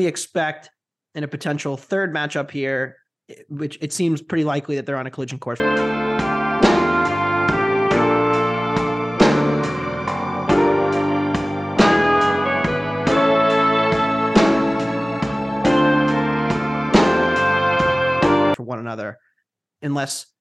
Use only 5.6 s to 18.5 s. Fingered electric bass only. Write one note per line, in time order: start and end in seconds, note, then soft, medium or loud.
5.60 6.58 D2 medium
6.62 7.02 E2 medium
7.05 7.45 G1 medium
7.49 7.88 A1 medium
7.91 9.16 A#1 loud
9.21 9.60 D2 medium
9.63 10.07 E1 medium
10.07 10.46 F#1 medium
10.49 11.74 G1 medium
11.79 12.18 E1 medium
12.22 12.61 F#1 medium
12.64 13.04 G#1 medium
13.06 14.31 A1 medium
14.36 14.79 C#2 medium
14.79 15.18 A#1 medium
15.22 15.62 C#2 medium
15.64 16.89 D2 loud
16.93 17.33 E2 medium
17.37 17.76 G1 medium
17.80 18.19 F1 medium
18.22 18.54 G1 medium